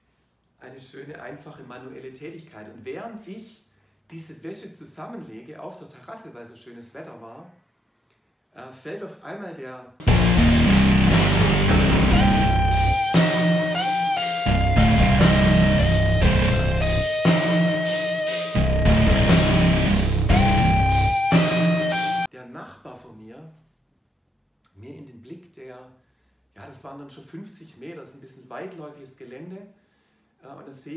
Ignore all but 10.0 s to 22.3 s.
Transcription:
10.07 A#1 A#2 F3, kick, open hi-hat
10.37 D#1 D#2 A#2, kick
10.66 C1 C2 G2 C3, snare
11.09 G1 G2 D3 G3, snare
11.40 high tom
11.68 C1 C2 G2 C3, mid tom
11.90 floor tom
12.11 C1 C2 G2 G5, kick, open hi-hat
12.40 C1 C2 G2
12.71 open hi-hat
13.13 D#5, snare, open hi-hat
13.74 G5, open hi-hat
14.17 F5, open hi-hat
14.46 C1 C2 G2
14.76 D1 D2 A2, kick, open hi-hat
14.97 C1 C2 G2 C3, kick
15.19 D#5, snare, open hi-hat
15.78 C1 C2 G2 D#5, open hi-hat
16.22 C1 C2 G2 C5, kick, open hi-hat
16.52 C1 C2 G2
16.82 D#5, open hi-hat
17.24 snare, open hi-hat
17.85 open hi-hat
18.27 open hi-hat
18.56 C1 C2 G2
18.85 D1 D2 A2, kick, open hi-hat
19.06 C1 C2 G2 C3, kick
19.28 snare, open hi-hat
19.87 C1 C2 G2, open hi-hat
20.29 C1 C2 G2 G5, kick, open hi-hat
20.60 C1 C2 G2
20.89 open hi-hat
21.31 D#5, snare, open hi-hat
21.90 G5, open hi-hat

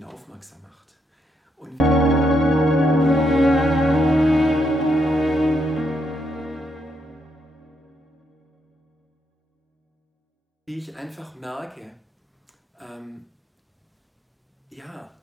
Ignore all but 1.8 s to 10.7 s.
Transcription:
Already playing: D#2 D#3 C#4 A#4 C#5 F#5
3.03 C#4
3.94 D#4
4.84 D#4
5.76 A#3

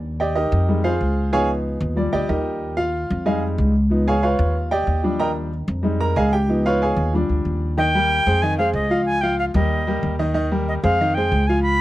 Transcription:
Already playing: D#2
0.20 G4 D5 D#5 G5
0.35 D#4 G4 A#4 D#5
0.52 F2
0.69 G3 G#3 D#4
0.84 F4 G#4 C5 F5
1.01 C#2
1.32 F3 B3 D#4 G#4 C#5 F5 G#5
1.80 D#2
1.96 F3 G3 D5
2.13 D2 G4 D5 D#5 G5
2.29 D#2 D#4 G4 A#4 D#5
2.77 F4 F5
3.10 F2
3.26 G3 G#3 D#4 G#4 D#5 F5 G#5
3.58 C#2
3.90 F3 B3 D#4
4.08 G#4 C#5 F5 G#5
4.23 F4 B4 C#5 F5
4.39 D#2
4.71 G4 D5 D#5 G5
4.87 D#2
5.03 F3 G3 D4
5.19 A#4 D#5 G5 A#5
5.68 F2
5.83 G3 G#3 D#4
6.00 A#4 A#5
6.16 C#2 G#4 D#5 F5 G#5
6.33 G4 G5
6.49 F3 B3 D#4
6.66 F4 B4 C#5 F5
6.82 G#4 C#5 F5 G#5
6.96 D#2
7.13 F3 G3 D4
7.29 D2
7.45 D#2
7.78 D#3 D#4 D#5 G5
7.95 G3 G4 A#4
8.26 F2 G#3 G#4 C5
8.42 D#3 D#4 D#5 G#5
8.58 G#3 G#4 C5 F5
8.73 C#2 D#5
8.90 F3 F4 F5
9.06 G#5
9.21 F3 F4 F5 G5
9.39 F5
9.54 D#2 G3 G4 A#4 D#5
9.87 G3 G4 A#4
10.03 D#2
10.19 D#3 D#4 D#5
10.34 D#3 D#4 D#5
10.52 G3 G4 A#4
10.68 D#5
10.83 F2 G#3 G#4 C5 F5
11.01 D#3 D#4 D#5
11.14 G#3 G#4 C5 G5
11.32 C#2
11.47 F3 F4 F5 G#5
11.62 B5

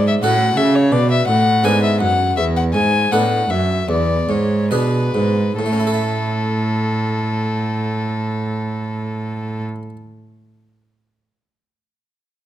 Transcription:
Already playing: G#2
0.08 E5
0.23 A2 C#4 F#4 A4 F#5
0.57 C#3 E5
0.75 C#5
0.92 B2 D5
1.11 E5
1.28 A2 F#5
1.64 G#2 B3 D4 A4 G#5
1.84 E5
2.00 F#2 F#5
2.36 E2 E5
2.57 F#5
2.73 G#2 G#5
3.11 A2 B3 D4 A4 F#5
3.50 F#2 E5
3.89 E2 D5
4.29 G#2 C#5
4.71 B2 B3 D4 G#4 B4
5.15 G#2
5.59 A2 A4
5.66 A3
5.73 C#4
5.80 E4
5.87 A4
5.94 E5

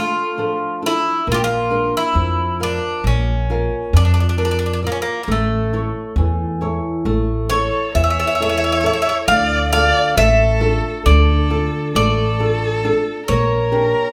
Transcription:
Already playing: A3 D4 F4 A4
0.38 F3 D4 A4
0.82 D4 E4 A4
1.27 A#1 A#3
1.32 F4 G4
1.44 F4
1.70 D4 A#4 D5
1.97 E4
2.14 F2 F3
2.60 D4 F4 A#4 F5
3.04 A#1 A#3 C#4
3.50 F4 A#4 F5
3.93 F2 F3 D4
4.05 D4
4.14 D4
4.20 D4
4.29 D4
4.37 D4 F4 A#4 D5
4.45 D4
4.51 D4
4.59 D4
4.66 D4
4.73 D4
4.82 F4 A#4 D5
4.87 A#3
4.92 C#4
5.02 A#3
5.23 A#3
5.28 A1 A3
5.73 E4 A4 C#5
6.16 E2 E3
6.61 E4 A4 C#5
7.05 A1 A3
7.50 E4 A4 C#5
7.95 E2 E3 C#5 E5
8.04 E5
8.10 E5
8.20 E5
8.27 E5
8.35 E5
8.40 E4 A4 C#5 E5
8.49 E5
8.58 E5
8.64 E5
8.72 E5
8.81 E4 A4 E5
8.85 C#5 E5
8.93 E5
9.02 E5
9.09 E5
9.28 D2 D3 D5 F5
9.72 D4 F4 A4 D5 F5
10.17 A1 A3 A4 E5
10.60 D4 F4 A4
11.06 D2 D3 A4 D5
11.50 D4 F4 A4
11.95 A1 A3 A4 D5
12.40 D4 F4 A4
12.84 D4 F4 A4
13.28 A#1 A#3 A#4 C#5
13.72 D4 G4 A#4

